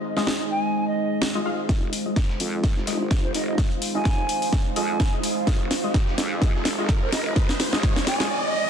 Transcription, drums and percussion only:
0.17 snare
0.27 snare
1.22 snare
1.69 kick, snare, closed hi-hat
1.93 closed hi-hat, open hi-hat
2.16 kick, snare, closed hi-hat
2.29 snare
2.40 closed hi-hat, open hi-hat
2.64 kick, snare, closed hi-hat
2.77 snare
2.87 snare, closed hi-hat, open hi-hat
3.11 kick, snare, closed hi-hat
3.34 snare, closed hi-hat, open hi-hat
3.58 kick, snare, closed hi-hat
3.71 closed hi-hat
3.82 open hi-hat
4.05 kick, snare, closed hi-hat
4.29 closed hi-hat, open hi-hat
4.42 open hi-hat
4.53 kick, snare, closed hi-hat
4.76 closed hi-hat, open hi-hat
5.00 kick, snare, closed hi-hat
5.24 closed hi-hat, open hi-hat
5.47 kick, snare, closed hi-hat
5.71 snare, closed hi-hat, open hi-hat
5.94 kick, snare, closed hi-hat
6.07 snare
6.18 snare, closed hi-hat, open hi-hat
6.42 kick, snare, closed hi-hat
6.55 snare
6.65 snare, closed hi-hat, open hi-hat
6.89 kick, snare, closed hi-hat
7.12 snare, closed hi-hat, open hi-hat
7.36 kick, snare, closed hi-hat
7.49 snare, closed hi-hat
7.60 snare, open hi-hat
7.73 snare
7.83 kick, snare, closed hi-hat
7.96 snare
8.07 snare, closed hi-hat, open hi-hat
8.20 snare, open hi-hat

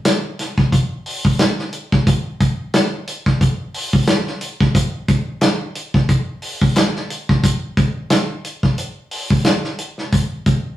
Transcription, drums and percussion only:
0.05 snare, closed hi-hat
0.39 snare, closed hi-hat
0.58 kick, snare
0.72 kick, closed hi-hat
1.06 open hi-hat
1.25 kick
1.39 snare, closed hi-hat
1.59 snare
1.73 closed hi-hat
1.92 kick, snare
2.07 kick, closed hi-hat
2.40 kick, closed hi-hat
2.74 snare, closed hi-hat
3.07 closed hi-hat
3.26 kick, snare
3.41 kick, closed hi-hat
3.74 open hi-hat
3.93 kick
4.07 snare, closed hi-hat
4.27 snare
4.41 closed hi-hat
4.61 kick, snare
4.75 kick, closed hi-hat
5.08 kick, closed hi-hat
5.41 snare, clap, closed hi-hat
5.75 closed hi-hat
5.94 kick, snare
6.09 kick, closed hi-hat
6.42 open hi-hat
6.62 kick
6.76 snare, clap, closed hi-hat
6.96 snare
7.10 closed hi-hat
7.29 kick, snare
7.43 kick, closed hi-hat
7.77 kick, closed hi-hat
8.10 snare, clap, closed hi-hat
8.45 closed hi-hat
8.63 kick, snare
8.78 closed hi-hat
9.11 open hi-hat
9.30 kick
9.44 snare, clap, closed hi-hat
9.64 snare
9.79 closed hi-hat
9.98 snare
10.13 kick, closed hi-hat
10.46 kick, closed hi-hat

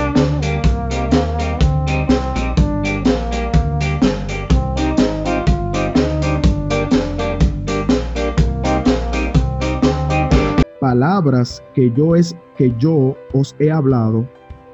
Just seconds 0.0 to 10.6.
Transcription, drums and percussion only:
0.16 snare, closed hi-hat
0.42 closed hi-hat
0.64 kick, closed hi-hat
0.91 closed hi-hat
1.11 snare, closed hi-hat
1.39 closed hi-hat
1.60 kick, closed hi-hat
1.88 closed hi-hat
2.09 snare, closed hi-hat
2.36 closed hi-hat
2.57 kick, closed hi-hat
2.85 closed hi-hat
3.05 snare, closed hi-hat
3.32 closed hi-hat
3.53 kick, closed hi-hat
3.81 closed hi-hat
4.02 snare, closed hi-hat
4.29 closed hi-hat
4.50 kick, closed hi-hat
4.77 closed hi-hat
4.97 snare, closed hi-hat
5.25 closed hi-hat
5.47 kick, closed hi-hat
5.74 closed hi-hat
5.95 snare, closed hi-hat
6.22 closed hi-hat
6.44 kick, closed hi-hat
6.70 closed hi-hat
6.91 snare, closed hi-hat
7.19 closed hi-hat
7.40 kick, closed hi-hat
7.68 closed hi-hat
7.89 snare, closed hi-hat
8.16 closed hi-hat
8.38 kick, closed hi-hat
8.65 closed hi-hat
8.85 snare, closed hi-hat
9.13 closed hi-hat
9.34 kick, closed hi-hat
9.61 closed hi-hat
9.82 snare, closed hi-hat
10.10 closed hi-hat
10.31 kick, snare, crash
10.58 kick, snare

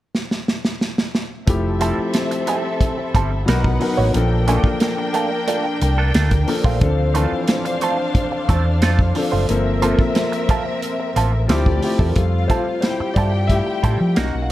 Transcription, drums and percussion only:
0.15 snare
0.31 snare
0.48 snare
0.65 snare
0.81 snare
0.98 snare
1.15 snare
1.47 kick, closed hi-hat
1.81 closed hi-hat
2.14 snare, closed hi-hat
2.31 closed hi-hat
2.47 closed hi-hat
2.81 kick, closed hi-hat
3.15 kick, closed hi-hat
3.48 snare, closed hi-hat
3.64 kick
3.81 open hi-hat
4.14 closed hi-hat
4.48 closed hi-hat
4.64 kick
4.80 snare, closed hi-hat
5.14 closed hi-hat
5.48 closed hi-hat
5.81 closed hi-hat
6.14 snare, closed hi-hat
6.31 kick, closed hi-hat
6.48 open hi-hat
6.64 kick
6.81 kick, closed hi-hat
7.15 closed hi-hat
7.48 snare, closed hi-hat
7.66 closed hi-hat
7.81 closed hi-hat
8.15 kick, closed hi-hat
8.49 kick, closed hi-hat
8.82 snare, closed hi-hat
8.99 kick
9.15 open hi-hat
9.49 closed hi-hat
9.82 closed hi-hat
9.99 kick
10.15 snare, closed hi-hat
10.33 closed hi-hat
10.49 kick, closed hi-hat
10.82 closed hi-hat
11.16 closed hi-hat
11.49 snare, closed hi-hat
11.66 kick
11.82 open hi-hat
11.99 kick
12.16 kick, closed hi-hat
12.50 kick, closed hi-hat
12.82 snare, closed hi-hat
13.16 kick, closed hi-hat
13.50 kick, closed hi-hat
13.84 kick, closed hi-hat
14.16 snare, closed hi-hat

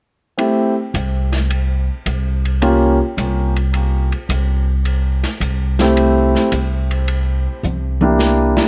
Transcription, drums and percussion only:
0.39 ride
0.94 hi-hat pedal, ride
1.32 snare, ride
1.50 ride
2.06 hi-hat pedal, ride
2.45 ride
2.62 ride
3.18 hi-hat pedal, ride
3.56 ride
3.74 ride
4.12 ride
4.30 hi-hat pedal, ride
4.85 ride
5.23 snare, ride
5.41 hi-hat pedal, ride
5.79 snare, ride
5.97 ride
6.35 snare
6.52 hi-hat pedal, ride
6.91 ride
7.08 ride
7.64 hi-hat pedal, mid tom
8.01 mid tom
8.19 snare
8.57 snare

